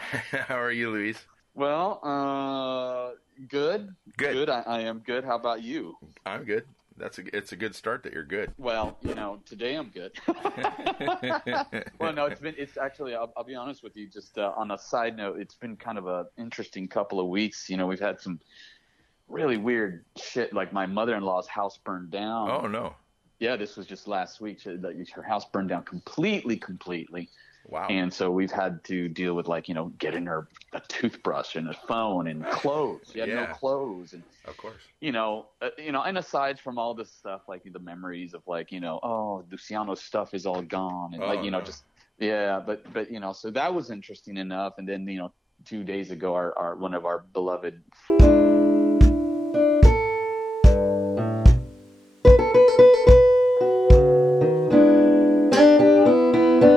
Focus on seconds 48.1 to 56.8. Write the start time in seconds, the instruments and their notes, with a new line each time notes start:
Already playing: steel-string acoustic guitar E4
48.20 steel-string acoustic guitar E2 G#3 D4, kick
49.01 steel-string acoustic guitar G#3, kick
49.54 steel-string acoustic guitar D4
49.83 steel-string acoustic guitar A2 A4, kick
50.64 steel-string acoustic guitar G2, kick
51.17 steel-string acoustic guitar A2
51.46 steel-string acoustic guitar B2, kick
52.25 steel-string acoustic guitar D#3 B4, kick
52.39 steel-string acoustic guitar A4
52.54 steel-string acoustic guitar B4
52.68 steel-string acoustic guitar A4
52.79 steel-string acoustic guitar B4
52.94 steel-string acoustic guitar A4
53.07 steel-string acoustic guitar B2 B4, kick
53.61 steel-string acoustic guitar F#4
53.90 steel-string acoustic guitar C#3, kick
54.41 steel-string acoustic guitar D#3
54.70 steel-string acoustic guitar E2 G#3 B3 D4 E4
55.51 steel-string acoustic guitar G#3 D4 G4
55.79 steel-string acoustic guitar D4 G4
56.05 steel-string acoustic guitar B3 E4
56.33 steel-string acoustic guitar E2 B3 E4
56.61 steel-string acoustic guitar B3 D4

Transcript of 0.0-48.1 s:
How are you, Luis? Well, uh, good. Good. I, I am good. How about you? I'm good. That's a it's a good start that you're good. Well, you know, today I'm good. well, no, it's been it's actually I'll, I'll be honest with you. Just uh, on a side note, it's been kind of a interesting couple of weeks. You know, we've had some really weird shit. Like my mother-in-law's house burned down. Oh no. Yeah, this was just last week. Her house burned down completely, completely. Wow. And so we've had to deal with like you know getting her a toothbrush and a phone and clothes. She had Yeah. no clothes and of course. you know, uh, you know, and aside from all this stuff, like the memories of like, you know, oh, Luciano's stuff is all gone, and Oh, like, you know, no. just yeah, but but you know, so that was interesting enough. And then you know, two days ago, our, our one of our beloved